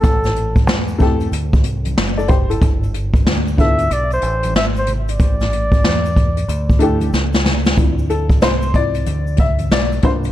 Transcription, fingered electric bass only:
X:1
M:4/4
L:1/8
Q:"Swing 16ths" 1/4=93
K:Dm
V:1 name="Fingered electric bass" clef=bass
A,,,2 E,,2 D,, C,, ^F,,,2 | G,,,2 D,,2 =B,,, A,,, ^G,,,2 | A,,,2 E,,2 D,,2 ^C,,2 | D,,2 C,,2 D,,2 =B,,, C,, |]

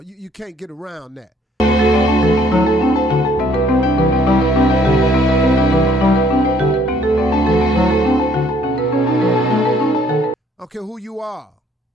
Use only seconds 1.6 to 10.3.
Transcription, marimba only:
X:1
M:3/4
L:1/16
Q:1/4=103
K:Clyd
V:1 name="Marimba"
C A C D A C E A D c F A | C B C D B C E B D c G B | C B C D B C E B D c G B | C A C D A C E A D c F A |
_D B D ^D B _D F B ^D _d A B |]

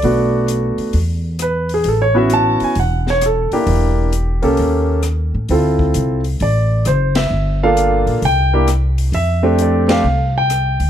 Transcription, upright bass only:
X:1
M:4/4
L:1/8
Q:"Swing" 1/4=132
K:F
V:1 name="Upright bass" clef=bass
=B,,,3 z E,,4 | A,,,3 z E,,,3 z | E,,,3 C,, _E,,3 A,, | D,,2 C,,2 A,,,2 _G,,,2 |
G,,,3 B,,, C,,4 | F,,4 C,,3 D,, |]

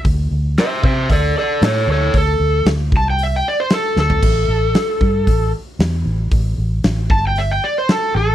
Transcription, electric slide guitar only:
X:1
M:4/4
L:1/16
Q:1/4=115
K:D
V:1 name="Electric slide guitar"
z4 [=ce]2 [ce]2 [Ad]2 [Ad]2 [A^c]2 [Ac]2 | A4 z2 a g e g d =c A2 A2- | A8- A2 z6 | z6 a g e g d =c A2 A2 |]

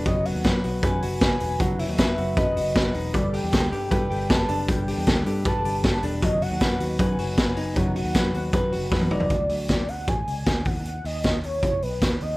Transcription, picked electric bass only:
X:1
M:4/4
L:1/16
Q:1/4=156
K:B
V:1 name="Picked electric bass" clef=bass
F,,,3 D,, F,,2 B,,,2 F,,2 F,,,4 E,,,2 | F,,,3 D,, F,,2 F,,,2 F,,2 F,,,4 E,,,2 | =G,,,3 E,, =D,,2 =G,,2 G,,2 G,,,4 F,,,2 | =G,,,3 E,, =D,,2 =G,,2 G,,2 G,,,4 E,,,2 |
F,,,3 D,, F,,2 D,,2 F,,2 F,,,6 | F,,,3 D,, F,,2 D,,2 F,,2 F,,,2 F,,2 F,,,2 | =D,,2 D,,6 =A,,,2 C,,2 D,,2 ^D,,2- | D,,2 D,,6 F,,,2 B,,,2 D,,2 D,,2 |]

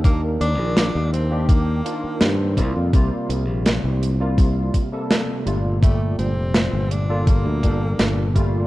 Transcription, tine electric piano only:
X:1
M:4/4
L:1/16
Q:1/4=83
K:Gm
V:1 name="Tine electric piano"
[E,B,DB]6- [E,B,DB] [E,B,DG]3 [E,B,DF]4 [C,G,B,F]2 | [C,G,B,F]6- [C,G,B,F] [C,G,B,F]4 [C,G,B,A]3 [B,,G,A,F]2 | [B,,G,A,G]6- [B,,G,A,G] [B,,G,FA]3 [B,,G,DA]4 [B,,G,A,F]2 |]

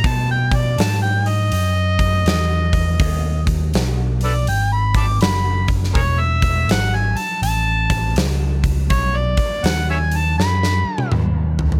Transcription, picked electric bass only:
X:1
M:4/4
L:1/8
Q:"Swing" 1/4=81
K:Bmix
V:1 name="Picked electric bass" clef=bass
B,,2 G,,2 F,,2 E,,2 | D,,2 B,,,2 G,,,2 F,,,2 | E,,,2 G,,, z A,,,2 C,,2 | B,,, z D,,2 F,, z D,,2 |]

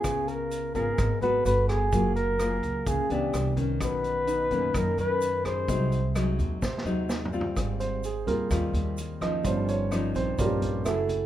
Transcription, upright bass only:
X:1
M:4/4
L:1/16
Q:1/4=128
K:Abmix
V:1 name="Upright bass" clef=bass
D,,6 A,,,2 A,,, z A,,,2 =G,,,4 | G,,,6 D,,2 D,, z D,,2 C,,4 | _C,,6 G,,2 G,, z G,,6 | C,,6 E,,2 E,, z E,,6 |
[K:Ab] A,,,6 E,,2 E,,2 E,,6 | G,,,6 B,,,2 B,,,2 B,,,2 _G,,,4 |]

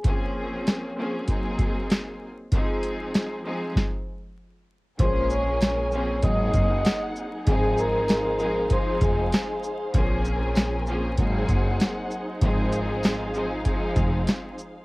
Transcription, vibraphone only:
X:1
M:4/4
L:1/16
Q:"Swing 16ths" 1/4=97
K:Bbm
V:1 name="Vibraphone"
z16 | z16 | [cc']2 [dd']6 [ee']2 e3 z3 | [Aa]2 [Bb]6 [cc']2 [Aa]6 |
z16 | z16 |]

